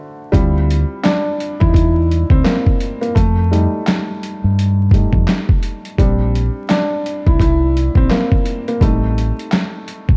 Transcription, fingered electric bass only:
0.33 0.83 D2 loud
1.61 2.23 E2 medium
2.30 2.43 D2 medium
3.16 3.66 F2 loud
4.44 5.05 G2 medium
5.13 5.25 F2 medium
5.99 6.48 A#1 loud
7.27 7.88 C2 medium
7.95 8.08 A#1 medium
8.81 9.31 A1 loud
10.09 10.16 A#1 medium

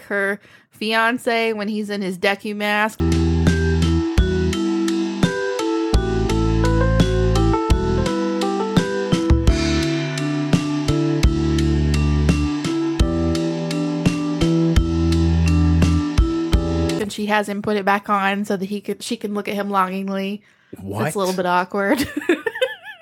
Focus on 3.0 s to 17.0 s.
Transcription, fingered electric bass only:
3.00 3.97 E2 medium
4.18 4.48 E2 loud
5.94 6.24 A1 loud
6.30 7.49 A1 medium
7.70 8.01 E1 loud
9.47 9.77 D2 loud
10.88 11.18 D3 medium
11.24 12.43 D2 medium
13.00 13.30 E2 medium
14.41 14.71 E3 medium
14.76 15.96 E2 loud
16.53 16.83 E2 medium

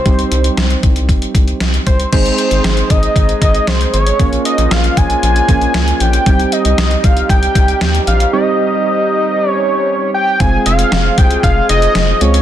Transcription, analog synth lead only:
0.00 0.83 C5 medium
1.87 2.11 C5 medium
2.12 2.37 C5 medium
2.38 2.92 C5 medium
2.90 3.41 D#5 loud
3.42 3.69 D#5 loud
3.68 3.93 C5 medium
3.94 4.42 C#5 loud
4.45 4.73 D#5 medium
4.71 4.99 F5 loud
4.97 6.02 G#5 loud
6.01 6.54 G5 loud
6.52 7.05 D#5 loud
7.04 7.29 F5 loud
7.30 8.03 G5 loud
8.07 8.31 F5 loud
8.33 9.49 D#5 medium
9.49 10.10 C#5 medium
10.14 10.42 G5 loud
10.40 10.66 G#5 loud
10.66 11.19 F5 loud
11.18 11.43 G5 loud
11.44 11.68 F5 loud
11.70 12.23 D#5 loud
12.21 12.42 C#5 loud

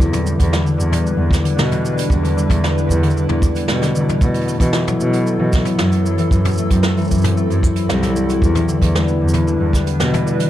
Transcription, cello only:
0.00 0.32 E2 medium
0.40 0.48 E2 loud
0.78 1.11 E2 medium
1.18 1.27 E2 medium
1.57 1.90 B2 medium
2.10 2.43 E2 medium
2.49 2.58 E2 loud
2.89 3.22 E2 loud
3.29 3.38 E2 medium
3.69 4.01 B2 medium
4.21 4.53 B2 medium
4.59 4.69 B2 loud
5.00 5.33 B2 medium
5.40 5.48 B2 medium
5.79 6.11 F#2 medium
6.31 6.64 F#2 medium
6.71 6.80 F#2 medium
7.11 7.43 F#2 medium
7.49 7.58 F#2 medium
7.88 8.21 C2 medium
8.42 8.74 E2 loud
8.82 8.90 E2 loud
9.20 9.53 E2 medium
9.60 9.69 E2 medium
10.00 10.33 B2 medium

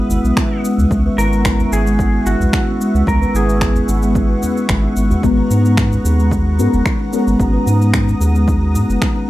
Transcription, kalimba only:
0.10 0.24 E4 medium
0.24 0.36 G#3 medium
0.37 0.51 E4 medium
0.51 0.63 C#4 medium
0.64 0.77 G#3 medium
0.79 0.86 G#3 medium
0.92 1.05 C#4 medium
1.06 1.18 B4 loud
1.19 1.32 E4 medium
1.33 1.44 G#3 medium
1.45 1.59 E4 medium
1.60 1.72 C#4 medium
1.73 1.85 G#4 medium
1.86 1.94 G#3 medium
1.99 2.12 E4 medium
2.14 2.25 F#4 medium
2.26 2.40 E4 medium
2.41 2.52 G#3 medium
2.54 2.67 E4 medium
2.68 2.80 C#4 loud
2.80 2.93 G#3 loud
2.94 3.02 G#3 medium
3.21 3.34 B4 medium
3.34 3.48 E4 medium
3.48 3.60 G#3 medium
3.75 3.87 C#4 medium
3.88 4.01 G#4 medium
4.02 4.10 G#3 medium
4.15 4.28 E4 medium
4.30 4.41 F#4 medium
4.42 4.55 C#4 loud
4.56 4.68 C#4 medium
4.69 4.82 G#3 medium
4.83 4.95 D#4 medium
4.96 5.10 G#3 medium
5.10 5.22 F#4 medium
5.23 5.37 C#4 medium
5.37 5.50 B4 medium
5.50 5.64 D#4 medium
5.64 5.76 G#3 medium
5.91 6.04 C#4 medium
6.04 6.17 G#4 medium
6.19 6.26 G#3 medium
6.31 6.44 D#4 medium
6.45 6.57 F#4 medium
6.58 6.72 D#4 medium
6.73 6.84 G#3 medium
6.99 7.12 C#4 medium
7.12 7.25 G#3 medium
7.27 7.34 G#3 medium
7.39 7.53 C#4 medium
7.53 7.66 B4 medium
7.66 7.80 D#4 medium
7.80 7.92 G#3 medium
8.08 8.20 C#4 medium
8.20 8.33 G#4 medium
8.35 8.42 G#3 loud
8.47 8.60 D#4 medium
8.61 8.73 F#4 medium
8.74 8.88 D#4 medium
8.89 9.00 G#3 medium
9.02 9.15 D#4 medium
9.16 9.28 C#4 loud

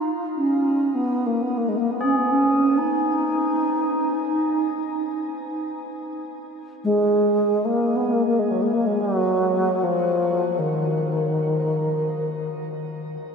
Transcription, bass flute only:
0.37 0.96 C#4 medium
0.95 1.28 B3 medium
1.26 1.44 A#3 medium
1.42 1.59 B3 medium
1.57 1.70 A#3 medium
1.69 1.79 G#3 medium
1.77 1.92 A#3 medium
1.77 1.81 B3 soft
1.91 2.05 B3 medium
2.04 2.18 C#4 medium
2.16 2.32 B3 medium
2.31 2.80 C#4 medium
2.78 5.03 D#4 medium
6.84 7.67 G#3 medium
7.65 7.98 A#3 medium
7.96 8.14 B3 medium
8.13 8.25 A#3 medium
8.26 8.41 A#3 medium
8.39 8.52 G#3 medium
8.51 8.63 F#3 medium
8.62 8.75 G#3 medium
8.73 8.88 A#3 medium
8.86 9.02 G#3 medium
9.00 9.85 F#3 medium
9.83 10.60 F3 medium
10.59 13.15 D#3 medium

